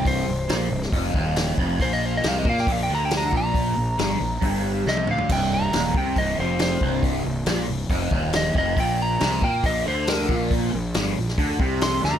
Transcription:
<<
  \new Staff \with { instrumentName = "Lead electric guitar" } { \time 4/4 \key g \dorian \tempo 4 = 138 c''2 r2 | c''16 ees''16 c''16 ees''16 f''16 ees''16 f''16 g''16 f''16 g''16 bes''16 g''16 bes''8 bes''8~ | bes''2~ bes''8 r8 ees''8 f''8 | g''8 bes''4 g''8 ees''8 c''8 c''4 |
r2. ees''8 ees''8 | g''8 bes''4 g''8 ees''8 c''8 bes'4 | r2. c'''8 bes''8 | }
  \new Staff \with { instrumentName = "Overdriven electric guitar" } { \clef bass \time 4/4 \key g \dorian c,8 c,8 bes,8 c,8 f,8 ees,4 f,8 | bes,4 c8 bes8 bes,8 d4 bes,8~ | bes,8 bes,8 g,8 bes,8 g,4 c8 d8 | c,4 ees,8 c8 c,8 f,4 c,8~ |
c,8 c,8 bes,8 c,8 f,8 ees,4 f,8 | bes,4 c8 bes8 bes,8 d4 bes,8~ | bes,8 bes,8 g,8 bes,8 d8 c4 d8 | }
  \new Staff \with { instrumentName = "Fingered electric bass" } { \clef bass \time 4/4 \key g \dorian c,,8 c,,8 bes,,8 c,,8 f,,8 ees,,4 f,,8 | bes,,4 c,8 bes,8 bes,,8 d,4 bes,,8~ | bes,,8 bes,,8 g,,8 bes,,8 g,,4 c,8 d,8 | c,,4 ees,,8 c,8 c,,8 f,,4 c,,8~ |
c,,8 c,,8 bes,,8 c,,8 f,,8 ees,,4 f,,8 | bes,,4 c,8 bes,8 bes,,8 d,4 bes,,8~ | bes,,8 bes,,8 g,,8 bes,,8 d,8 c,4 d,8 | }
  \new DrumStaff \with { instrumentName = "Drums" } \drummode { \time 4/4 <hho bd>4 <hho sn>8. sn16 <hho bd>8 bd8 <hho sn>8 bd8 | <hho bd>4 <hho sn>8 bd16 sn16 <hho bd>4 <hho sn>8 bd8 | <hho bd>4 <hho sn>4 <hho bd>4 sn16 tommh16 toml16 tomfh16 | <cymc hho bd>4 <hho sn>8 bd8 <hho bd>4 <hho sn>8 bd8 |
<hho bd>4 <hho sn>4 <hho bd>8 bd8 <hho sn>8 bd8 | <hho bd>4 <hho sn>8 bd8 <hho bd>4 <hho sn>8 bd8 | <hho bd>4 <hho sn>8. sn16 <hho bd>8 bd8 <hho sn>8 sn16 tomfh16 | }
>>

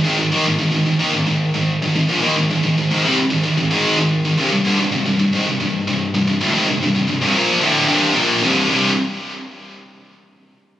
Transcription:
\new Staff \with { instrumentName = "Distorted electric guitar" } { \clef bass \time 4/4 \key c \minor \tempo 4 = 111 <aes, ees>16 <aes, ees>16 <ees bes>16 <aes, ees>16 <aes, ees>16 <aes, ees>16 <aes, ees>16 <ees bes>16 <aes, ees>16 <aes, ees>8 <aes, ees>8 <aes, ees>16 <aes, ees>16 <bes, f>16 | <ees bes>16 <aes, ees>16 <aes, ees>16 <aes, ees>16 <aes, ees>16 <aes, ees>16 <c g>16 r16 <aes, ees>16 <aes, ees>16 <aes, ees>16 <aes, ees aes>8 <aes, ees>8 <aes, ees>16 | <c, g,>16 <c, g,>16 <g, d>16 <c, g,>16 <c, g,>16 <c, g,>16 <c, g,>16 <aes, ees>16 <c, g,>16 <c, g,>8 <c, g,>8 <c, g,>16 <c, g,>16 <d, a,>16 | <aes, ees>16 <c, g,>16 <c, g,>16 <c, g,>16 <c, g,>16 <c, g,>16 <bes, f bes>8 <d, a, d>8 <c, g, c>8 <bes, f bes>8 <c, g, c>8 |
<c, g, c>8 r2. r8 | }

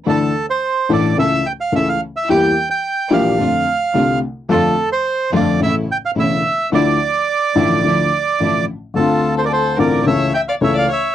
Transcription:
<<
  \new Staff \with { instrumentName = "Bandoneon" } { \time 4/4 \key d \minor \tempo 4 = 108 a'8. c''8. d''8 e''8 g''16 f''16 e''16 f''8 e''16 | g''8. g''8. f''2 r8 | a'8. c''8. d''8 e''8 g''16 f''16 e''4 | d''2.~ d''8 r8 |
a'8. c''32 d''32 c''8 d''8 e''8 g''16 f''16 e''16 f''16 e''8 | }
  \new Staff \with { instrumentName = "Violin" } { \time 4/4 \key d \minor r1 | r1 | r1 | r1 |
f'8. a'32 bes'32 a'8 bes'8 cis''8 e''16 d''16 cis''16 d''16 cis''8 | }
  \new Staff \with { instrumentName = "String section" } { \time 4/4 \key d \minor <d' e' a'>8 r4 <d' e' a'>8 <cis' e' a'>8 r8 <cis' e' a'>8 r8 | <bes e' g'>8 r4 <bes e' g'>8 <a d' f'>8 r8 <a d' f'>8 r8 | <f, a d' f'>8 r4 <f, a d' f'>8 <a cis' e'>8 r8 <a cis' e'>8 r8 | <f d' e'>8 r4 <f d' e'>8 <f d' e'>8 r8 <f d' e'>8 r8 |
r1 | }
  \new Staff \with { instrumentName = "Upright piano" } { \clef bass \time 4/4 \key d \minor <d, d e a d' a'>8 r4 <a,, a, e a d' a'>8 <cis, cis e a cis' a'>8 r8 <cis, cis e a cis' a'>8 r8 | <e, e g bes g'>8 r4 <bes,, bes, e g bes g'>8 <f, d f a c' f'>8 r8 <c, c d a c' f'>8 r8 | <f, d f a f'>8 r4 <f, d f a f'>8 <a,, a, cis e a e'>8 r8 <e,, e, cis e a e'>8 r8 | <d, d f a e'>8 r4 <a,, a, d f a e'>8 <d, d f a e'>8 r8 <a,, a, d f a e'>8 r8 |
<d, d a c' f'>4. <a,, a, d a c' f'>8 <cis, cis e a cis' a'>8 r8 <cis, cis e a cis' a'>8 r8 | }
>>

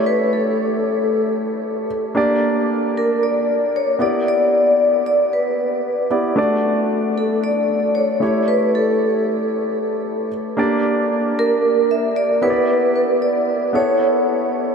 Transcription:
<<
  \new Staff \with { instrumentName = "Vibraphone" } { \time 4/4 \key a \mixolydian \tempo 4 = 114 b'8 a'2 r4. | r4. bes'8 d''4 cis''8 d''8 | d''4. d''8 b'4. r8 | r4. a'8 d''4 cis''4 |
b'8 a'2 r4. | r4. bes'4 e''8 d''8 b'8~ | b'8 b'8 d''4 cis''4. r8 | }
  \new Staff \with { instrumentName = "Grand piano" } { \time 4/4 \key a \mixolydian <a e' g' cis''>2.~ <a e' g' cis''>8 r8 | <bes d' g' d''>2.~ <bes d' g' d''>8 <b e' g' d''>8~ | <b e' g' d''>2.~ <b e' g' d''>8 <b e' g' d''>8 | <a d' fis' d''>2.~ <a d' fis' d''>8 <a e' g' cis''>8~ |
<a e' g' cis''>2.~ <a e' g' cis''>8 r8 | <bes d' g' d''>2.~ <bes d' g' d''>8 <b e' g' cis'' d''>8~ | <b e' g' cis'' d''>2 <b e' a' cis''>2 | }
>>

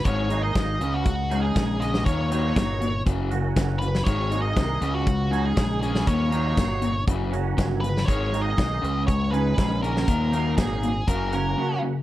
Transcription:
<<
  \new Staff \with { instrumentName = "Lead electric guitar" } { \time 4/4 \key des \mixolydian \tempo 4 = 120 des''8. ees''4 ges'4 aes'8. ees''8 | des''2 r4. ces''8 | des''8. ees''4 ges'4 aes'8. aes'8 | des''2 r4. ces''8 |
des''8. ees''4~ ees''16 des''8 ces''4 bes'8~ | bes'4 aes'4 bes'4. r8 | }
  \new Staff \with { instrumentName = "Overdriven electric guitar" } { \time 4/4 \key des \mixolydian r8 <ees aes bes ees'>8 <ees aes bes ees'>8 r4 <aes des' ees' aes'>8 <aes des' ees' aes'>8 r8 | r8 <ees ges bes ees'>8 <ees ges bes ees'>8 r4 <ges bes des' ges'>8 <ges bes des' ges'>8 r8 | r8 <ees aes bes ees'>8 <ees aes bes ees'>8 r4 <aes des' ees' aes'>8 <aes des' ees' aes'>8 r8 | r8 <ees ges bes ees'>8 <ees ges bes ees'>8 r4 <ges bes des' ges'>8 <ges bes des' ges'>8 r8 |
r8 <ees aes bes ees'>8 <ees aes bes ees'>8 r4 <aes des' ees' aes'>8 <aes des' ees' aes'>8 r8 | r8 <ees ges bes ees'>8 <ees ges bes ees'>8 r4 <ges bes des' ges'>8 <ges bes des' ges'>8 r8 | }
  \new Staff \with { instrumentName = "Overdriven electric guitar" } { \clef bass \time 4/4 \key des \mixolydian <aes, ees aes>8 <aes, ees>8 <aes, ees>8 <des aes des'>8 <des aes>8 <des aes>8 <des aes>8 <des aes des'>8 | <ees, bes, ees>8 <ees, bes, ees>8 <ees, bes,>8 <ees, bes,>8 <ges, des ges>8 <ges, des>8 <ges, des>8 <ges, des>8 | <aes, ees aes>8 <aes, ees>8 <aes, ees>8 <des aes des'>8 <des aes>8 <des aes>8 <des aes>8 <des aes des'>8 | <ees, bes, ees>8 <ees, bes, ees>8 <ees, bes,>8 <ees, bes,>8 <ges, des ges>8 <ges, des>8 <ges, des>8 <ges, des>8 |
<aes, ees aes>8 <aes, ees>8 <aes, ees>8 <des aes des'>8 <des aes>8 <des aes>8 <des aes>8 <des aes des'>8 | <ees, bes, ees>8 <ees, bes, ees>8 <ees, bes,>8 <ees, bes,>8 <ges, des ges>8 <ges, des>8 <ges, des>8 <ges, des>8 | }
  \new Staff \with { instrumentName = "Fingered electric bass" } { \clef bass \time 4/4 \key des \mixolydian aes,,4 aes,,8 des,4. bes,,4 | ees,4 g,,4 ges,,4 ges,,4 | aes,,4 c,8 des,4. bes,,4 | ees,4 g,,4 ges,,4 g,,4 |
aes,,4 ces,8 des,4. bes,,4 | ees,4 aes,,4 ges,,4 r4 | }
  \new DrumStaff \with { instrumentName = "Drums" } \drummode { \time 4/4 <hh bd>8 hh8 <hh bd sn>8 hh8 <hh bd>8 hh8 <hh bd sn>8 <hh sn>16 sn16 | <hh bd>8 hh8 <hh bd sn>8 hh8 <hh bd>8 hh8 <hh bd sn>8 hh16 sn16 | <hh bd>8 hh8 <hh bd sn>8 hh8 <hh bd>8 hh8 <hh bd sn>8 hh16 sn16 | <hh bd>8 hh8 <hh bd sn>8 hh8 <hh bd>8 hh8 <hh bd sn>8 hh16 sn16 |
<hh bd>8 hh8 <hh bd sn>8 hh8 <hh bd>8 hh8 <hh bd sn>8 hh16 sn16 | <hh bd>8 hh8 <hh bd sn>8 hh8 <hh bd>8 hh8 r4 | }
>>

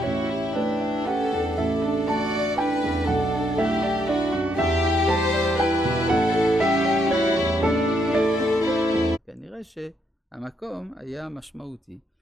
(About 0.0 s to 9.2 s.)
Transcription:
<<
  \new Staff \with { instrumentName = "Violin section" } { \time 3/4 \key d \mixolydian \tempo 4 = 118 e'4 d'4 a'4 | a'4 d''4 b'4 | a'4 g'4 fis'8 r8 | g'4 c''4 b'4 |
a'4 g'4 e'4 | d'4 a'4 e'4 | }
  \new Staff \with { instrumentName = "Harmonium" } { \time 3/4 \key d \mixolydian << { e''2. | d''2.~ | d''2.~ | d''2. |
cis''2. | d''2. | } \\ { g'2. | d'2.~ | d'2. | e'2.~ |
e'2.~ | e'2. | } >> }
  \new Staff \with { instrumentName = "Harmonium" } { \time 3/4 \key d \mixolydian a2.~ | a2.~ | a2. | g2.~ |
g2. | a2. | }
  \new Staff \with { instrumentName = "Cello" } { \time 3/4 \key d \mixolydian fis'8 e'4. cis'8 d'8 | e'8 d'8 fis'4 e'4 | d'4 e'8 d'8 e'8 fis'8 | g'2 e'4~ |
e'4 cis'4 fis'8 e'8 | d'4 e'8 c'8 d'8 e'8 | }
  \new Staff \with { instrumentName = "Grand piano" } { \time 3/4 \key d \mixolydian cis''4 b'4 fis''4 | e''4 a''4 g''4 | fis''4 e''4 d''8 r8 | e''4 a''4 g''4 |
fis''4 e''4 cis''4 | a'4 d''4 c''4 | }
  \new Staff \with { instrumentName = "Grand piano" } { \time 3/4 \key d \mixolydian a,,8 g'8 a8 e''8 g'8 e,8 | a,,8 d'8 a8 d''8 d'8 e,8 | b,,8 d'8 a8 d''8 d'8 fis,8 | e,8 e'8 g8 d''8 e'8 b,8 |
a,,8 e'8 g8 cis''8 e'8 e,8 | a,,8 e'8 a8 d''8 e'8 e,8 | }
>>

